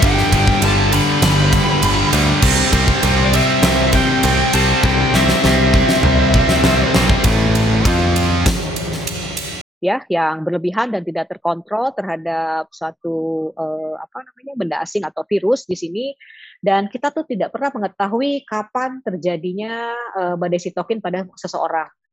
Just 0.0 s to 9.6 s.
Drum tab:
CC |----------------|x---------------|----------------|----------------|
RD |x-x-x-x-x-x-x-x-|--x-x-x-x-x-x-x-|----------------|x-x-x-x-x-x-x-x-|
SD |-o------o-------|--------o-------|--ooo--o---oo-o-|--------o--o----|
T2 |----------------|----------------|--------o-------|----------------|
BD |o-oo------o-----|o-oo------o-----|o-----o---o----o|o---o---o-------|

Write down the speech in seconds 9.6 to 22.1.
ya yang berlebihan dan tidak terkontrol terhadap suatu uh, apa namanya benda asing atau virus di sini. Dan kita tuh tidak pernah mengetahui kapan terjadinya uh, badai sitokin pada seseorang.